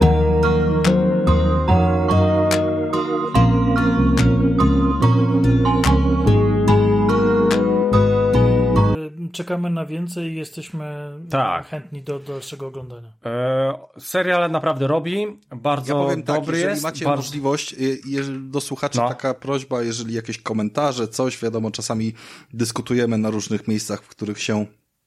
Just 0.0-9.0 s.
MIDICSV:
0, 0, Header, 1, 7, 480
1, 0, Start_track
1, 0, Tempo, 832755
1, 9, Time_signature, 4, 2, 24, 8
1, 5159, End_track
2, 0, Start_track
2, 0, Title_t, "Synth bell"
2, 0, Program_c, 0, 98
2, 7, Note_on_c, 0, 82, 84
2, 13, Note_on_c, 0, 78, 69
2, 236, Note_off_c, 0, 82, 0
2, 239, Note_off_c, 0, 78, 0
2, 249, Note_on_c, 0, 89, 79
2, 256, Note_on_c, 0, 85, 57
2, 477, Note_off_c, 0, 89, 0
2, 480, Note_off_c, 0, 85, 0
2, 733, Note_on_c, 0, 87, 81
2, 740, Note_on_c, 0, 84, 61
2, 959, Note_off_c, 0, 87, 0
2, 963, Note_off_c, 0, 84, 0
2, 967, Note_on_c, 0, 82, 82
2, 971, Note_on_c, 0, 78, 64
2, 1196, Note_off_c, 0, 82, 0
2, 1198, Note_off_c, 0, 78, 0
2, 1201, Note_on_c, 0, 85, 76
2, 1207, Note_on_c, 0, 82, 62
2, 1319, Note_off_c, 0, 85, 0
2, 1322, Note_off_c, 0, 82, 0
2, 1688, Note_on_c, 0, 87, 68
2, 1691, Note_on_c, 0, 84, 59
2, 1802, Note_off_c, 0, 87, 0
2, 1804, Note_off_c, 0, 84, 0
2, 1928, Note_on_c, 0, 84, 88
2, 1932, Note_on_c, 0, 77, 79
2, 2156, Note_off_c, 0, 84, 0
2, 2158, Note_off_c, 0, 77, 0
2, 2166, Note_on_c, 0, 89, 71
2, 2171, Note_on_c, 0, 85, 58
2, 2395, Note_off_c, 0, 89, 0
2, 2398, Note_off_c, 0, 85, 0
2, 2643, Note_on_c, 0, 87, 69
2, 2650, Note_on_c, 0, 84, 60
2, 2874, Note_off_c, 0, 87, 0
2, 2877, Note_off_c, 0, 84, 0
2, 2895, Note_on_c, 0, 85, 81
2, 2902, Note_on_c, 0, 82, 68
2, 3006, Note_off_c, 0, 85, 0
2, 3010, Note_off_c, 0, 82, 0
2, 3257, Note_on_c, 0, 84, 74
2, 3260, Note_on_c, 0, 80, 54
2, 3367, Note_off_c, 0, 84, 0
2, 3369, Note_off_c, 0, 80, 0
2, 3377, Note_on_c, 0, 85, 80
2, 3384, Note_on_c, 0, 80, 55
2, 3711, Note_off_c, 0, 85, 0
2, 3715, Note_off_c, 0, 80, 0
2, 3849, Note_on_c, 0, 83, 92
2, 3854, Note_on_c, 0, 80, 66
2, 4077, Note_off_c, 0, 83, 0
2, 4080, Note_off_c, 0, 80, 0
2, 4085, Note_on_c, 0, 89, 78
2, 4087, Note_on_c, 0, 85, 58
2, 4315, Note_off_c, 0, 89, 0
2, 4316, Note_off_c, 0, 85, 0
2, 4571, Note_on_c, 0, 87, 77
2, 4575, Note_on_c, 0, 83, 59
2, 4798, Note_off_c, 0, 87, 0
2, 4800, Note_off_c, 0, 83, 0
2, 4811, Note_on_c, 0, 83, 79
2, 4813, Note_on_c, 0, 80, 60
2, 5038, Note_off_c, 0, 83, 0
2, 5039, Note_off_c, 0, 80, 0
2, 5050, Note_on_c, 0, 85, 75
2, 5055, Note_on_c, 0, 82, 58
2, 5159, Note_off_c, 0, 82, 0
2, 5159, Note_off_c, 0, 85, 0
2, 5159, End_track
3, 0, Start_track
3, 0, Title_t, "Soft synth lead"
3, 0, Program_c, 1, 80
3, 0, Note_on_c, 1, 70, 109
3, 500, Note_on_c, 1, 72, 105
3, 508, Note_off_c, 1, 70, 0
3, 734, Note_off_c, 1, 72, 0
3, 738, Note_on_c, 1, 72, 97
3, 984, Note_on_c, 1, 73, 98
3, 993, Note_off_c, 1, 72, 0
3, 1216, Note_off_c, 1, 73, 0
3, 1222, Note_on_c, 1, 75, 114
3, 1672, Note_off_c, 1, 75, 0
3, 3611, Note_on_c, 1, 68, 98
3, 4087, Note_on_c, 1, 70, 103
3, 4095, Note_off_c, 1, 68, 0
3, 4340, Note_on_c, 1, 71, 111
3, 4349, Note_off_c, 1, 70, 0
3, 4575, Note_off_c, 1, 71, 0
3, 4577, Note_on_c, 1, 71, 104
3, 5159, Note_off_c, 1, 71, 0
3, 5159, End_track
4, 0, Start_track
4, 0, Title_t, "Tonewheel organ"
4, 0, Program_c, 2, 16
4, 3, Note_on_c, 2, 54, 80
4, 10, Note_on_c, 2, 63, 68
4, 13, Note_on_c, 2, 53, 66
4, 17, Note_on_c, 2, 70, 86
4, 906, Note_off_c, 2, 54, 0
4, 910, Note_off_c, 2, 63, 0
4, 911, Note_off_c, 2, 53, 0
4, 913, Note_off_c, 2, 70, 0
4, 965, Note_on_c, 2, 66, 73
4, 970, Note_on_c, 2, 63, 77
4, 975, Note_on_c, 2, 77, 65
4, 979, Note_on_c, 2, 69, 70
4, 1011, Note_off_c, 2, 69, 0
4, 1017, Note_on_c, 2, 70, 85
4, 1867, Note_off_c, 2, 66, 0
4, 1870, Note_off_c, 2, 63, 0
4, 1872, Note_off_c, 2, 77, 0
4, 1893, Note_off_c, 2, 70, 0
4, 1924, Note_on_c, 2, 53, 100
4, 1927, Note_on_c, 2, 60, 82
4, 1931, Note_on_c, 2, 61, 81
4, 1937, Note_on_c, 2, 70, 90
4, 2827, Note_off_c, 2, 53, 0
4, 2828, Note_off_c, 2, 60, 0
4, 2830, Note_off_c, 2, 61, 0
4, 2833, Note_off_c, 2, 70, 0
4, 2882, Note_on_c, 2, 53, 88
4, 2887, Note_on_c, 2, 60, 88
4, 2894, Note_on_c, 2, 61, 80
4, 2894, Note_on_c, 2, 70, 108
4, 3602, Note_on_c, 2, 54, 82
4, 3605, Note_off_c, 2, 53, 0
4, 3608, Note_off_c, 2, 60, 0
4, 3609, Note_on_c, 2, 59, 71
4, 3610, Note_on_c, 2, 63, 75
4, 3611, Note_off_c, 2, 61, 0
4, 3612, Note_off_c, 2, 70, 0
4, 3616, Note_on_c, 2, 68, 82
4, 4506, Note_off_c, 2, 54, 0
4, 4509, Note_off_c, 2, 59, 0
4, 4510, Note_off_c, 2, 63, 0
4, 4513, Note_off_c, 2, 68, 0
4, 4797, Note_on_c, 2, 54, 83
4, 4803, Note_on_c, 2, 59, 70
4, 4807, Note_on_c, 2, 63, 64
4, 4811, Note_on_c, 2, 68, 83
4, 5159, Note_off_c, 2, 54, 0
4, 5159, Note_off_c, 2, 59, 0
4, 5159, Note_off_c, 2, 63, 0
4, 5159, Note_off_c, 2, 68, 0
4, 5159, End_track
5, 0, Start_track
5, 0, Title_t, "Steel-string acoustic guitar"
5, 0, Program_c, 3, 25
5, 12, Note_on_c, 3, 51, 87
5, 246, Note_on_c, 3, 58, 65
5, 489, Note_on_c, 3, 54, 66
5, 731, Note_off_c, 3, 58, 0
5, 733, Note_on_c, 3, 58, 56
5, 969, Note_off_c, 3, 54, 0
5, 1212, Note_off_c, 3, 58, 0
5, 1215, Note_on_c, 3, 58, 62
5, 1447, Note_on_c, 3, 54, 59
5, 1689, Note_off_c, 3, 58, 0
5, 1691, Note_on_c, 3, 58, 50
5, 1928, Note_off_c, 3, 54, 0
5, 1930, Note_off_c, 3, 51, 0
5, 1933, Note_off_c, 3, 58, 0
5, 1933, Note_on_c, 3, 58, 85
5, 2177, Note_on_c, 3, 65, 59
5, 2411, Note_on_c, 3, 61, 69
5, 2646, Note_off_c, 3, 65, 0
5, 2652, Note_on_c, 3, 65, 59
5, 2889, Note_off_c, 3, 61, 0
5, 2896, Note_on_c, 3, 61, 66
5, 3127, Note_off_c, 3, 65, 0
5, 3134, Note_on_c, 3, 65, 58
5, 3366, Note_off_c, 3, 61, 0
5, 3373, Note_on_c, 3, 61, 63
5, 3611, Note_off_c, 3, 58, 0
5, 3614, Note_on_c, 3, 56, 72
5, 3659, Note_off_c, 3, 61, 0
5, 3659, Note_off_c, 3, 65, 0
5, 3846, Note_off_c, 3, 56, 0
5, 3848, Note_on_c, 3, 56, 81
5, 4088, Note_on_c, 3, 66, 64
5, 4329, Note_on_c, 3, 63, 65
5, 4562, Note_off_c, 3, 66, 0
5, 4569, Note_on_c, 3, 66, 51
5, 4797, Note_off_c, 3, 63, 0
5, 4804, Note_on_c, 3, 63, 57
5, 5041, Note_off_c, 3, 66, 0
5, 5048, Note_on_c, 3, 66, 51
5, 5159, Note_off_c, 3, 56, 0
5, 5159, Note_off_c, 3, 63, 0
5, 5159, Note_off_c, 3, 66, 0
5, 5159, End_track
6, 0, Start_track
6, 0, Title_t, "Double bass"
6, 0, Program_c, 4, 43
6, 9, Note_on_c, 4, 39, 99
6, 586, Note_off_c, 4, 39, 0
6, 734, Note_on_c, 4, 39, 84
6, 924, Note_off_c, 4, 39, 0
6, 973, Note_on_c, 4, 41, 93
6, 1163, Note_off_c, 4, 41, 0
6, 1212, Note_on_c, 4, 42, 87
6, 1594, Note_off_c, 4, 42, 0
6, 1932, Note_on_c, 4, 34, 95
6, 2218, Note_off_c, 4, 34, 0
6, 2291, Note_on_c, 4, 36, 65
6, 2386, Note_off_c, 4, 36, 0
6, 2409, Note_on_c, 4, 34, 84
6, 2601, Note_off_c, 4, 34, 0
6, 2651, Note_on_c, 4, 37, 75
6, 2842, Note_off_c, 4, 37, 0
6, 2891, Note_on_c, 4, 46, 101
6, 3082, Note_off_c, 4, 46, 0
6, 3130, Note_on_c, 4, 34, 77
6, 3322, Note_off_c, 4, 34, 0
6, 3372, Note_on_c, 4, 37, 79
6, 3562, Note_off_c, 4, 37, 0
6, 3608, Note_on_c, 4, 32, 93
6, 3800, Note_off_c, 4, 32, 0
6, 3844, Note_on_c, 4, 32, 89
6, 4424, Note_off_c, 4, 32, 0
6, 4564, Note_on_c, 4, 32, 86
6, 4758, Note_off_c, 4, 32, 0
6, 4807, Note_on_c, 4, 34, 84
6, 5000, Note_off_c, 4, 34, 0
6, 5041, Note_on_c, 4, 32, 85
6, 5159, Note_off_c, 4, 32, 0
6, 5159, End_track
7, 0, Start_track
7, 0, Title_t, "Drums"
7, 491, Note_on_c, 9, 39, 72
7, 549, Note_off_c, 9, 39, 0
7, 1451, Note_on_c, 9, 39, 98
7, 1509, Note_off_c, 9, 39, 0
7, 2410, Note_on_c, 9, 39, 63
7, 2468, Note_off_c, 9, 39, 0
7, 3369, Note_on_c, 9, 39, 93
7, 3427, Note_off_c, 9, 39, 0
7, 4332, Note_on_c, 9, 39, 66
7, 4389, Note_off_c, 9, 39, 0
7, 5159, End_track
0, 0, End_of_file